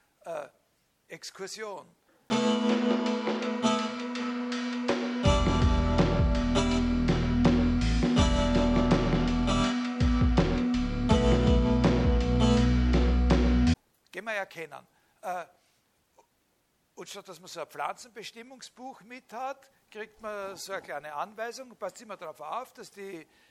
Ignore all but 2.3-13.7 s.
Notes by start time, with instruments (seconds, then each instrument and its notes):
Already playing: ambient pad B3, synth texture B4
2.31 harpsichord A3 B3, ride
2.36 harpsichord E4
2.69 snare, ride
2.91 snare
3.06 ride
3.27 snare
3.42 ride
3.63 harpsichord A3 B3 E4
3.79 ride
4.00 ride
4.15 ride
4.52 ride
4.73 ride
4.88 snare, ride
5.23 detuned saw bass E1, harpsichord G3 D4, ambient pad B3, kick, ride
5.29 harpsichord E4
5.47 snare
5.62 kick, ride
5.98 snare, ride
6.19 kick
6.35 ride
6.55 harpsichord G3 D4 E4
6.71 detuned saw bass E1, ride
7.08 snare, ride
7.45 snare, ride
7.81 detuned saw bass A1, open hi-hat
8.03 snare
8.16 detuned saw bass E1, harpsichord G3 D4, kick, ride
8.21 harpsichord E4
8.55 snare, ride
8.76 snare
8.91 snare, ride
9.13 snare
9.27 ride
9.48 harpsichord G3 D4 E4
9.64 ride
9.85 ride
10.00 kick, ride
10.21 kick
10.37 detuned saw bass E1, snare, ride
10.58 ride
10.74 detuned saw bass D1, ride
11.09 detuned saw bass B1, harpsichord A3 B3, kick, ride
11.14 harpsichord E4
11.32 snare
11.47 kick, ride
11.84 snare, ride
12.04 kick
12.20 ride
12.40 harpsichord A3 B3 E4
12.57 detuned saw bass B1, ride
12.93 snare, ride
13.30 snare, ride
13.67 detuned saw bass E2, open hi-hat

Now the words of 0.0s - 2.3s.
äh, Exkursion,